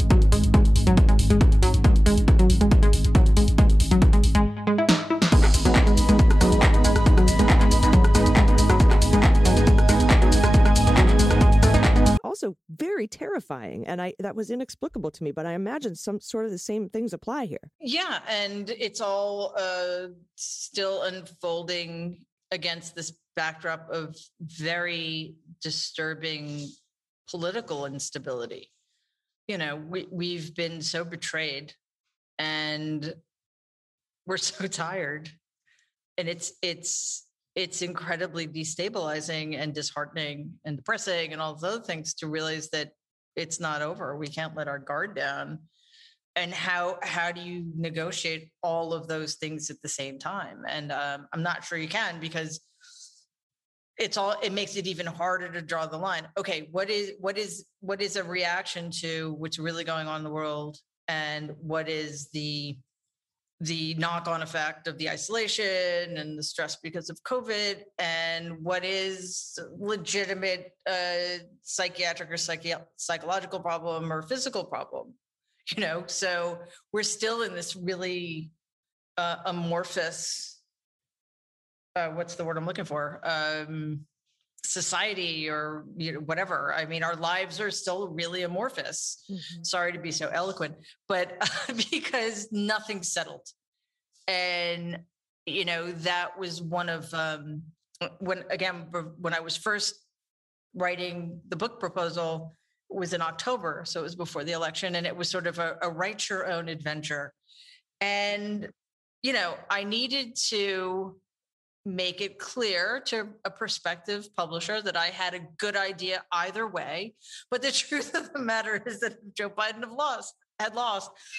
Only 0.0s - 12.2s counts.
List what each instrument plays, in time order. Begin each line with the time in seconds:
Already playing: ambient pad G#2
0.00 808-style bass G#1, closed hi-hat
0.10 synth arpeggio sound F#3, kick, closed hi-hat
0.22 closed hi-hat
0.32 808-style bass G#1, synth arpeggio sound G#3, open hi-hat
0.43 808-style bass G#1, closed hi-hat
0.54 synth arpeggio sound G#3, kick, closed hi-hat
0.65 closed hi-hat
0.76 808-style bass G#1, open hi-hat
0.87 808-style bass G#1, synth arpeggio sound F#3, closed hi-hat
0.97 kick, closed hi-hat
1.09 synth arpeggio sound G#3, closed hi-hat
1.19 808-style bass G#1, open hi-hat
1.30 808-style bass G#1, synth arpeggio sound G#3, closed hi-hat
1.41 kick, closed hi-hat
1.52 closed hi-hat
1.63 808-style bass G#1, synth arpeggio sound F#3, open hi-hat
1.74 808-style bass G#1, closed hi-hat
1.84 synth arpeggio sound G#3, kick, closed hi-hat
1.96 closed hi-hat
2.06 808-style bass G#1, synth arpeggio sound G#3, open hi-hat
2.17 808-style bass G#1, closed hi-hat
2.28 kick, closed hi-hat
2.39 synth arpeggio sound F#3, closed hi-hat
2.50 808-style bass G#1, open hi-hat
2.61 808-style bass G#1, synth arpeggio sound G#3, closed hi-hat
2.71 kick, closed hi-hat
2.83 synth arpeggio sound G#3, closed hi-hat
2.93 808-style bass G#1, open hi-hat
3.04 808-style bass G#1, closed hi-hat
3.15 synth arpeggio sound F#3, kick, closed hi-hat
3.26 closed hi-hat
3.37 808-style bass G#1, synth arpeggio sound G#3, open hi-hat
3.48 808-style bass G#1, closed hi-hat
3.58 synth arpeggio sound G#3, kick, closed hi-hat
3.70 closed hi-hat
3.80 808-style bass G#1, open hi-hat
3.91 808-style bass G#1, synth arpeggio sound F#3, closed hi-hat
4.02 kick, closed hi-hat
4.13 synth arpeggio sound G#3, closed hi-hat
4.24 808-style bass G#1, open hi-hat
4.35 808-style bass G#1, synth arpeggio sound G#3, closed hi-hat
4.67 synth arpeggio sound G#3
4.78 synth arpeggio sound E4
4.89 synth arpeggio sound D#4, snare
5.11 synth arpeggio sound E4
5.22 snare
5.32 ambient pad G#2, synth stab G#3 B3 D#4, synth arpeggio sound G#3, analog synth pad B3, kick, closed hi-hat, crash, shaker
5.44 analog synth pad B5, cross-stick, clap, closed hi-hat, shaker
5.51 808-style bass G#1, analog synth pad G#4 D#5, open hi-hat, ride, shaker
5.65 808-style bass G#1, synth arpeggio sound F#3, synth stab G#3 B3 D#4, closed hi-hat, shaker
5.76 kick, clap, closed hi-hat, shaker
5.87 synth arpeggio sound G#3, closed hi-hat, shaker
5.97 808-style bass G#1, open hi-hat, ride, shaker
6.09 808-style bass G#1, synth stab G#3 B3 D#4, synth arpeggio sound G#3, closed hi-hat, shaker
6.19 kick, closed hi-hat, shaker
6.31 cross-stick, closed hi-hat, shaker
6.41 808-style bass G#1, synth arpeggio sound F#3, synth stab G#3 B3 D#4, cross-stick, open hi-hat, ride, shaker
6.52 808-style bass G#1, closed hi-hat, shaker
6.63 synth arpeggio sound G#3, kick, clap, closed hi-hat, shaker
6.74 synth stab G#3 B3 D#4, closed hi-hat, shaker
6.84 808-style bass G#1, synth arpeggio sound G#3, open hi-hat, ride, shaker
6.96 808-style bass G#1, cross-stick, closed hi-hat, shaker
7.06 synth stab G#3 B3 D#4, kick, closed hi-hat, shaker
7.17 synth arpeggio sound F#3, cross-stick, closed hi-hat, shaker
7.28 808-style bass G#1, open hi-hat, ride, shaker
7.39 808-style bass G#1, synth arpeggio sound G#3, synth stab G#3 B3 D#4, closed hi-hat, shaker
7.50 kick, clap, closed hi-hat, shaker
7.61 synth arpeggio sound G#3, clap, closed hi-hat, shaker
7.71 808-style bass G#1, open hi-hat, ride, shaker
7.83 808-style bass G#1, synth stab G#3 B3 D#4, closed hi-hat, shaker
7.93 synth arpeggio sound F#3, kick, closed hi-hat, shaker
8.04 cross-stick, closed hi-hat, shaker
8.15 808-style bass G#1, synth arpeggio sound G#3, synth stab G#3 B3 D#4, cross-stick, open hi-hat, ride, shaker
8.26 808-style bass G#1, closed hi-hat, shaker
8.37 synth arpeggio sound G#3, kick, clap, closed hi-hat, shaker
8.48 synth stab G#3 B3 D#4, closed hi-hat, shaker
8.58 808-style bass G#1, open hi-hat, ride, shaker
8.70 808-style bass G#1, synth arpeggio sound F#3, cross-stick, closed hi-hat, shaker
8.80 synth stab G#3 B3 D#4, kick, closed hi-hat, shaker
8.91 synth arpeggio sound G#3, analog synth pad G#5, cross-stick, clap, closed hi-hat, shaker
9.02 808-style bass G#1, open hi-hat, ride, shaker
9.13 808-style bass G#1, synth arpeggio sound G#3, synth stab G#3 B3 D#4, closed hi-hat, shaker
9.24 kick, clap, closed hi-hat, shaker
9.35 closed hi-hat, shaker
9.45 808-style bass G#1, synth arpeggio sound F#3, open hi-hat, ride, shaker
9.57 808-style bass G#1, synth stab G#3 B3 D#4, closed hi-hat, shaker
9.67 synth arpeggio sound G#3, kick, closed hi-hat, shaker
9.78 cross-stick, closed hi-hat, shaker
9.89 808-style bass G#1, synth arpeggio sound G#3, synth stab G#3 B3 D#4, cross-stick, open hi-hat, ride, shaker
10.00 808-style bass G#1, closed hi-hat, shaker
10.10 kick, clap, closed hi-hat, shaker
10.22 synth arpeggio sound F#3, synth stab G#3 B3 D#4, closed hi-hat, shaker
10.32 808-style bass G#1, open hi-hat, ride, shaker
10.44 808-style bass G#1, synth arpeggio sound G#3, cross-stick, closed hi-hat, shaker
10.54 synth stab G#3 B3 D#4, kick, closed hi-hat, shaker
10.65 synth arpeggio sound G#3, cross-stick, closed hi-hat, shaker
10.76 808-style bass G#1, open hi-hat, ride, shaker
10.87 808-style bass G#1, synth stab G#3 B3 D#4, closed hi-hat, shaker
10.97 synth arpeggio sound F#3, kick, clap, closed hi-hat, shaker
11.09 clap, closed hi-hat, shaker
11.19 808-style bass G#1, synth arpeggio sound G#3, open hi-hat, ride, shaker
11.30 808-style bass G#1, synth stab G#3 B3 D#4, cross-stick, closed hi-hat, shaker
11.41 synth arpeggio sound G#3, kick, closed hi-hat, shaker
11.52 closed hi-hat, shaker
11.63 808-style bass G#1, synth arpeggio sound A3, kick, cross-stick, open hi-hat, ride, shaker
11.74 808-style bass G#1, synth stab G#3 B3 D#4, synth arpeggio sound D#4, closed hi-hat, shaker
11.84 kick, clap, closed hi-hat, shaker
11.96 synth stab G#3 B3 D#4, synth arpeggio sound B3, closed hi-hat, shaker
12.06 808-style bass G#1, synth arpeggio sound G#3, open hi-hat, ride, shaker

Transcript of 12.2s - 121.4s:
also very terrifying, and I that was inexplicable to me. But I imagine some sort of the same things apply here. Yeah, and it's all uh, still unfolding against this backdrop of very disturbing political instability. You know, we we've been so betrayed, and we're so tired, and it's it's it's incredibly destabilizing and disheartening and depressing and all those other things to realize that it's not over. We can't let our guard down. And how how do you negotiate all of those things at the same time? And um, I'm not sure you can because it's all it makes it even harder to draw the line. Okay, what is what is what is a reaction to what's really going on in the world, and what is the the knock on effect of the isolation and the stress because of COVID, and what is legitimate uh, psychiatric or psychi- psychological problem or physical problem. You know, so we're still in this really uh, amorphous. Uh, what's the word I'm looking for? Um, society or you know whatever i mean our lives are still really amorphous mm-hmm. sorry to be so eloquent but uh, because nothing's settled and you know that was one of um when again when i was first writing the book proposal was in october so it was before the election and it was sort of a, a write your own adventure and you know i needed to make it clear to a prospective publisher that I had a good idea either way. But the truth of the matter is that if Joe Biden had lost, had lost,